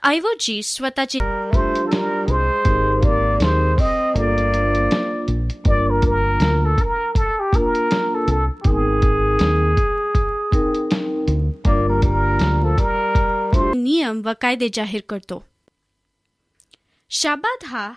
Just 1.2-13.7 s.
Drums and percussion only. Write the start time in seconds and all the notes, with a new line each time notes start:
1.53 kick, closed hi-hat
1.75 closed hi-hat
1.92 snare, closed hi-hat
2.28 closed hi-hat
2.65 kick, closed hi-hat
3.03 kick, closed hi-hat
3.40 snare, closed hi-hat
3.78 kick, open hi-hat
4.16 closed hi-hat
4.38 closed hi-hat
4.54 closed hi-hat
4.75 closed hi-hat
4.91 snare, closed hi-hat
5.28 closed hi-hat
5.50 closed hi-hat
5.65 kick, closed hi-hat
6.02 kick, closed hi-hat
6.40 snare, closed hi-hat
6.78 kick, closed hi-hat
7.15 kick, closed hi-hat
7.53 kick, closed hi-hat
7.75 closed hi-hat
7.91 snare, closed hi-hat
8.28 closed hi-hat
8.64 kick, closed hi-hat
9.02 kick, closed hi-hat
9.39 snare, closed hi-hat
9.77 kick, closed hi-hat
10.15 kick, closed hi-hat
10.52 kick, closed hi-hat
10.75 closed hi-hat
10.91 snare, closed hi-hat
11.28 closed hi-hat
11.65 kick, closed hi-hat
12.02 kick, closed hi-hat
12.39 snare, closed hi-hat
12.78 kick, closed hi-hat
13.15 kick, closed hi-hat
13.53 kick, closed hi-hat